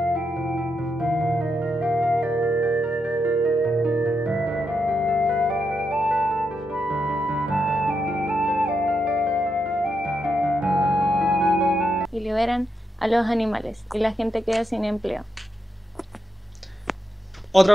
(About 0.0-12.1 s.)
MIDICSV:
0, 0, Header, 1, 3, 480
1, 0, Start_track
1, 0, Tempo, 821918
1, 586, Time_signature, 4, 2, 24, 8
1, 3454, Tempo, 792602
1, 5374, Tempo, 779221
1, 7202, End_track
2, 0, Start_track
2, 0, Title_t, "Flute"
2, 0, Program_c, 0, 73
2, 0, Note_on_c, 0, 77, 57
2, 92, Note_on_c, 0, 79, 51
2, 101, Note_off_c, 0, 77, 0
2, 400, Note_off_c, 0, 79, 0
2, 580, Note_on_c, 0, 77, 51
2, 824, Note_on_c, 0, 75, 52
2, 833, Note_off_c, 0, 77, 0
2, 1057, Note_on_c, 0, 77, 53
2, 1066, Note_off_c, 0, 75, 0
2, 1299, Note_on_c, 0, 74, 57
2, 1307, Note_off_c, 0, 77, 0
2, 2011, Note_on_c, 0, 75, 46
2, 2020, Note_off_c, 0, 74, 0
2, 2239, Note_off_c, 0, 75, 0
2, 2243, Note_on_c, 0, 74, 55
2, 2487, Note_on_c, 0, 76, 48
2, 2496, Note_off_c, 0, 74, 0
2, 2729, Note_on_c, 0, 77, 60
2, 2738, Note_off_c, 0, 76, 0
2, 3208, Note_on_c, 0, 79, 59
2, 3217, Note_off_c, 0, 77, 0
2, 3455, Note_on_c, 0, 81, 61
2, 3464, Note_off_c, 0, 79, 0
2, 3775, Note_off_c, 0, 81, 0
2, 3936, Note_on_c, 0, 83, 60
2, 4386, Note_off_c, 0, 83, 0
2, 4411, Note_on_c, 0, 81, 63
2, 4654, Note_on_c, 0, 79, 58
2, 4663, Note_off_c, 0, 81, 0
2, 4894, Note_on_c, 0, 81, 68
2, 4903, Note_off_c, 0, 79, 0
2, 5133, Note_on_c, 0, 77, 67
2, 5142, Note_off_c, 0, 81, 0
2, 5839, Note_on_c, 0, 79, 65
2, 5848, Note_off_c, 0, 77, 0
2, 6083, Note_on_c, 0, 77, 64
2, 6092, Note_off_c, 0, 79, 0
2, 6311, Note_off_c, 0, 77, 0
2, 6315, Note_on_c, 0, 80, 77
2, 7047, Note_on_c, 0, 81, 74
2, 7056, Note_off_c, 0, 80, 0
2, 7202, Note_off_c, 0, 81, 0
2, 7202, End_track
3, 0, Start_track
3, 0, Title_t, "Harp"
3, 0, Program_c, 1, 46
3, 0, Note_on_c, 1, 41, 35
3, 0, Note_on_c, 1, 48, 28
3, 0, Note_on_c, 1, 64, 28
3, 0, Note_on_c, 1, 65, 29
3, 0, Note_on_c, 1, 69, 32
3, 80, Note_off_c, 1, 64, 0
3, 87, Note_on_c, 1, 64, 30
3, 204, Note_off_c, 1, 48, 0
3, 211, Note_on_c, 1, 48, 28
3, 327, Note_off_c, 1, 64, 0
3, 334, Note_on_c, 1, 64, 28
3, 449, Note_off_c, 1, 48, 0
3, 456, Note_on_c, 1, 48, 29
3, 581, Note_on_c, 1, 39, 36
3, 602, Note_off_c, 1, 48, 0
3, 603, Note_off_c, 1, 64, 0
3, 603, Note_off_c, 1, 69, 0
3, 604, Note_off_c, 1, 41, 0
3, 704, Note_on_c, 1, 46, 28
3, 820, Note_on_c, 1, 63, 29
3, 936, Note_off_c, 1, 65, 0
3, 943, Note_on_c, 1, 65, 28
3, 1063, Note_on_c, 1, 67, 33
3, 1182, Note_on_c, 1, 70, 34
3, 1293, Note_off_c, 1, 67, 0
3, 1300, Note_on_c, 1, 67, 32
3, 1408, Note_off_c, 1, 65, 0
3, 1415, Note_on_c, 1, 65, 27
3, 1527, Note_off_c, 1, 67, 0
3, 1534, Note_on_c, 1, 67, 35
3, 1648, Note_off_c, 1, 70, 0
3, 1655, Note_on_c, 1, 70, 31
3, 1770, Note_off_c, 1, 67, 0
3, 1777, Note_on_c, 1, 67, 32
3, 1889, Note_off_c, 1, 65, 0
3, 1896, Note_on_c, 1, 65, 31
3, 2007, Note_off_c, 1, 63, 0
3, 2014, Note_on_c, 1, 63, 32
3, 2121, Note_off_c, 1, 46, 0
3, 2128, Note_on_c, 1, 46, 32
3, 2238, Note_off_c, 1, 63, 0
3, 2245, Note_on_c, 1, 63, 31
3, 2361, Note_off_c, 1, 46, 0
3, 2368, Note_on_c, 1, 46, 29
3, 2485, Note_on_c, 1, 31, 39
3, 2507, Note_off_c, 1, 63, 0
3, 2508, Note_off_c, 1, 39, 0
3, 2508, Note_off_c, 1, 65, 0
3, 2508, Note_off_c, 1, 70, 0
3, 2509, Note_off_c, 1, 46, 0
3, 2609, Note_on_c, 1, 38, 30
3, 2727, Note_on_c, 1, 62, 31
3, 2842, Note_off_c, 1, 67, 0
3, 2849, Note_on_c, 1, 67, 31
3, 2966, Note_on_c, 1, 69, 35
3, 3089, Note_on_c, 1, 71, 36
3, 3211, Note_on_c, 1, 74, 38
3, 3325, Note_off_c, 1, 71, 0
3, 3332, Note_on_c, 1, 71, 31
3, 3443, Note_off_c, 1, 74, 0
3, 3450, Note_on_c, 1, 74, 39
3, 3563, Note_off_c, 1, 71, 0
3, 3571, Note_on_c, 1, 71, 37
3, 3685, Note_off_c, 1, 69, 0
3, 3692, Note_on_c, 1, 69, 35
3, 3805, Note_off_c, 1, 67, 0
3, 3813, Note_on_c, 1, 67, 33
3, 3919, Note_off_c, 1, 62, 0
3, 3927, Note_on_c, 1, 62, 33
3, 4044, Note_off_c, 1, 38, 0
3, 4051, Note_on_c, 1, 38, 33
3, 4158, Note_off_c, 1, 62, 0
3, 4165, Note_on_c, 1, 62, 34
3, 4277, Note_off_c, 1, 38, 0
3, 4284, Note_on_c, 1, 38, 33
3, 4394, Note_off_c, 1, 31, 0
3, 4402, Note_on_c, 1, 31, 43
3, 4426, Note_off_c, 1, 38, 0
3, 4426, Note_off_c, 1, 71, 0
3, 4427, Note_off_c, 1, 67, 0
3, 4520, Note_on_c, 1, 38, 32
3, 4634, Note_off_c, 1, 62, 0
3, 4641, Note_on_c, 1, 62, 32
3, 4762, Note_on_c, 1, 65, 34
3, 4877, Note_off_c, 1, 69, 0
3, 4884, Note_on_c, 1, 69, 36
3, 5007, Note_on_c, 1, 72, 39
3, 5122, Note_off_c, 1, 74, 0
3, 5129, Note_on_c, 1, 74, 42
3, 5248, Note_on_c, 1, 77, 38
3, 5357, Note_off_c, 1, 74, 0
3, 5364, Note_on_c, 1, 74, 45
3, 5478, Note_off_c, 1, 72, 0
3, 5486, Note_on_c, 1, 72, 38
3, 5597, Note_off_c, 1, 69, 0
3, 5604, Note_on_c, 1, 69, 39
3, 5718, Note_off_c, 1, 65, 0
3, 5726, Note_on_c, 1, 65, 37
3, 5842, Note_off_c, 1, 62, 0
3, 5850, Note_on_c, 1, 62, 38
3, 5960, Note_off_c, 1, 38, 0
3, 5967, Note_on_c, 1, 38, 36
3, 6079, Note_off_c, 1, 62, 0
3, 6086, Note_on_c, 1, 62, 40
3, 6195, Note_off_c, 1, 38, 0
3, 6203, Note_on_c, 1, 38, 37
3, 6319, Note_on_c, 1, 30, 46
3, 6334, Note_off_c, 1, 31, 0
3, 6334, Note_off_c, 1, 74, 0
3, 6335, Note_off_c, 1, 72, 0
3, 6335, Note_off_c, 1, 77, 0
3, 6337, Note_off_c, 1, 65, 0
3, 6338, Note_off_c, 1, 38, 0
3, 6338, Note_off_c, 1, 62, 0
3, 6438, Note_on_c, 1, 37, 37
3, 6559, Note_on_c, 1, 61, 37
3, 6680, Note_on_c, 1, 64, 37
3, 6804, Note_on_c, 1, 66, 43
3, 6926, Note_on_c, 1, 73, 43
3, 7038, Note_off_c, 1, 66, 0
3, 7046, Note_on_c, 1, 66, 41
3, 7172, Note_on_c, 1, 76, 38
3, 7202, Note_off_c, 1, 30, 0
3, 7202, Note_off_c, 1, 37, 0
3, 7202, Note_off_c, 1, 61, 0
3, 7202, Note_off_c, 1, 64, 0
3, 7202, Note_off_c, 1, 66, 0
3, 7202, Note_off_c, 1, 69, 0
3, 7202, Note_off_c, 1, 73, 0
3, 7202, Note_off_c, 1, 76, 0
3, 7202, End_track
0, 0, End_of_file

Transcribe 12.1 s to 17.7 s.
y liberan a los animales y la gente queda sin empleo. Otra